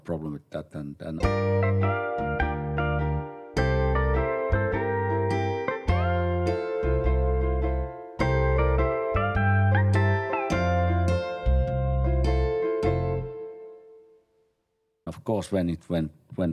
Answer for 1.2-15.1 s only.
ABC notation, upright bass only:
X:1
M:4/4
L:1/8
Q:"Swing" 1/4=104
K:F
V:1 name="Upright bass" clef=bass
G,,3 D,, D,,4 | C,,3 G,, G,,4 | F,,3 C,, C,,4 | C,,3 G,, G,,4 |
F,,3 C,, C,,4 | F,,, z6 z |]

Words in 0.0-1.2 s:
problem with that. And, and